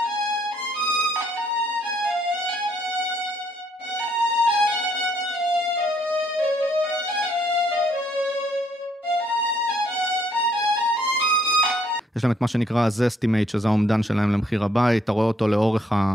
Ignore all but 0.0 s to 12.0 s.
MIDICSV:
0, 0, Header, 1, 2, 480
1, 0, Start_track
1, 0, Key_signature, 6, "major"
1, 0, Tempo, 439239
1, 85, Time_signature, 6, 3, 24, 8
1, 5364, Tempo, 434783
1, 13187, End_track
2, 0, Start_track
2, 0, Title_t, "Violin section"
2, 0, Program_c, 0, 48
2, 85, Note_on_c, 0, 80, 68
2, 541, Note_off_c, 0, 80, 0
2, 595, Note_on_c, 0, 84, 77
2, 803, Note_off_c, 0, 84, 0
2, 829, Note_on_c, 0, 87, 88
2, 1270, Note_off_c, 0, 87, 0
2, 1304, Note_on_c, 0, 78, 65
2, 1522, Note_on_c, 0, 82, 76
2, 1529, Note_off_c, 0, 78, 0
2, 2006, Note_off_c, 0, 82, 0
2, 2025, Note_on_c, 0, 80, 69
2, 2231, Note_off_c, 0, 80, 0
2, 2265, Note_on_c, 0, 77, 67
2, 2504, Note_off_c, 0, 77, 0
2, 2530, Note_on_c, 0, 78, 77
2, 2740, Note_off_c, 0, 78, 0
2, 2740, Note_on_c, 0, 80, 67
2, 2960, Note_off_c, 0, 80, 0
2, 2972, Note_on_c, 0, 78, 72
2, 3895, Note_off_c, 0, 78, 0
2, 4171, Note_on_c, 0, 78, 68
2, 4386, Note_off_c, 0, 78, 0
2, 4410, Note_on_c, 0, 82, 88
2, 4897, Note_off_c, 0, 82, 0
2, 4906, Note_on_c, 0, 80, 98
2, 5133, Note_off_c, 0, 80, 0
2, 5141, Note_on_c, 0, 78, 91
2, 5385, Note_off_c, 0, 78, 0
2, 5398, Note_on_c, 0, 78, 83
2, 5608, Note_off_c, 0, 78, 0
2, 5636, Note_on_c, 0, 78, 68
2, 5843, Note_off_c, 0, 78, 0
2, 5847, Note_on_c, 0, 77, 78
2, 6332, Note_off_c, 0, 77, 0
2, 6343, Note_on_c, 0, 75, 79
2, 6555, Note_off_c, 0, 75, 0
2, 6568, Note_on_c, 0, 75, 87
2, 7015, Note_off_c, 0, 75, 0
2, 7047, Note_on_c, 0, 73, 74
2, 7268, Note_on_c, 0, 75, 77
2, 7278, Note_off_c, 0, 73, 0
2, 7523, Note_on_c, 0, 78, 80
2, 7527, Note_off_c, 0, 75, 0
2, 7759, Note_off_c, 0, 78, 0
2, 7785, Note_on_c, 0, 80, 93
2, 7931, Note_off_c, 0, 80, 0
2, 7939, Note_on_c, 0, 78, 59
2, 7986, Note_on_c, 0, 77, 84
2, 8003, Note_off_c, 0, 78, 0
2, 8473, Note_off_c, 0, 77, 0
2, 8478, Note_on_c, 0, 75, 75
2, 8709, Note_off_c, 0, 75, 0
2, 8718, Note_on_c, 0, 73, 79
2, 9646, Note_off_c, 0, 73, 0
2, 9923, Note_on_c, 0, 77, 70
2, 10142, Note_off_c, 0, 77, 0
2, 10157, Note_on_c, 0, 82, 84
2, 10617, Note_off_c, 0, 82, 0
2, 10649, Note_on_c, 0, 80, 77
2, 10855, Note_on_c, 0, 78, 82
2, 10886, Note_off_c, 0, 80, 0
2, 11327, Note_off_c, 0, 78, 0
2, 11361, Note_on_c, 0, 82, 81
2, 11588, Note_off_c, 0, 82, 0
2, 11588, Note_on_c, 0, 80, 79
2, 11836, Note_on_c, 0, 82, 86
2, 11838, Note_off_c, 0, 80, 0
2, 12082, Note_on_c, 0, 84, 94
2, 12086, Note_off_c, 0, 82, 0
2, 12307, Note_off_c, 0, 84, 0
2, 12320, Note_on_c, 0, 87, 98
2, 12575, Note_off_c, 0, 87, 0
2, 12588, Note_on_c, 0, 87, 95
2, 12802, Note_off_c, 0, 87, 0
2, 12822, Note_on_c, 0, 78, 79
2, 13050, Note_off_c, 0, 78, 0
2, 13053, Note_on_c, 0, 82, 93
2, 13187, Note_off_c, 0, 82, 0
2, 13187, End_track
0, 0, End_of_file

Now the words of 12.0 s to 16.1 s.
יש להם את מה שנקרא ה-Zestimate, שזה האומדן שלהם למחיר הבית, אתה רואה אותו לאורך